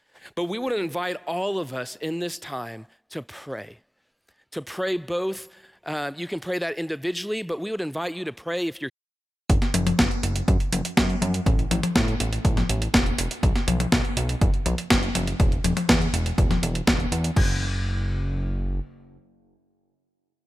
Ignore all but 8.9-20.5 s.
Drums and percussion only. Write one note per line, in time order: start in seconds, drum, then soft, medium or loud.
9.50 kick loud
9.50 closed hi-hat medium
9.62 snare soft
9.62 closed hi-hat soft
9.74 closed hi-hat medium
9.74 high tom medium
9.87 closed hi-hat medium
9.87 high tom medium
9.99 kick loud
9.99 snare loud
9.99 closed hi-hat medium
10.11 closed hi-hat soft
10.23 closed hi-hat medium
10.36 closed hi-hat medium
10.48 kick loud
10.48 closed hi-hat medium
10.60 closed hi-hat soft
10.73 closed hi-hat medium
10.73 high tom medium
10.85 closed hi-hat medium
10.97 kick loud
10.97 snare loud
10.97 closed hi-hat medium
11.10 closed hi-hat soft
11.22 closed hi-hat medium
11.22 high tom medium
11.34 closed hi-hat medium
11.46 kick loud
11.46 closed hi-hat medium
11.59 closed hi-hat soft
11.71 closed hi-hat medium
11.71 high tom medium
11.83 closed hi-hat medium
11.83 high tom medium
11.96 kick loud
11.96 snare loud
11.96 closed hi-hat medium
12.08 closed hi-hat soft
12.20 closed hi-hat loud
12.33 closed hi-hat medium
12.45 kick loud
12.45 closed hi-hat medium
12.57 snare soft
12.57 closed hi-hat soft
12.57 high tom medium
12.69 closed hi-hat medium
12.82 closed hi-hat medium
12.94 kick loud
12.94 snare loud
12.94 closed hi-hat medium
13.06 closed hi-hat soft
13.18 closed hi-hat loud
13.31 closed hi-hat medium
13.43 kick loud
13.43 closed hi-hat medium
13.56 snare soft
13.56 closed hi-hat soft
13.68 closed hi-hat medium
13.68 high tom medium
13.80 closed hi-hat medium
13.80 high tom medium
13.92 kick loud
13.92 snare loud
13.92 closed hi-hat medium
14.05 closed hi-hat soft
14.17 closed hi-hat medium
14.29 closed hi-hat medium
14.41 kick loud
14.41 closed hi-hat medium
14.54 closed hi-hat soft
14.66 closed hi-hat medium
14.66 high tom medium
14.78 closed hi-hat medium
14.90 kick loud
14.90 snare loud
14.90 closed hi-hat medium
15.03 closed hi-hat soft
15.15 closed hi-hat loud
15.15 high tom medium
15.27 closed hi-hat medium
15.40 kick loud
15.40 closed hi-hat medium
15.52 closed hi-hat soft
15.64 closed hi-hat medium
15.64 high tom medium
15.77 closed hi-hat soft
15.77 high tom medium
15.89 kick loud
15.89 snare loud
15.89 closed hi-hat medium
16.02 closed hi-hat soft
16.14 closed hi-hat medium
16.26 closed hi-hat soft
16.38 kick loud
16.38 closed hi-hat soft
16.51 snare soft
16.51 closed hi-hat soft
16.51 high tom medium
16.63 closed hi-hat medium
16.75 closed hi-hat medium
16.87 kick loud
16.87 snare loud
16.87 closed hi-hat medium
17.00 closed hi-hat soft
17.12 closed hi-hat medium
17.24 closed hi-hat medium
17.36 kick loud
17.36 crash medium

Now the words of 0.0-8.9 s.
But we would invite all of us in this time to pray, to pray both. Uh, you can pray that individually, but we would invite you to pray if you're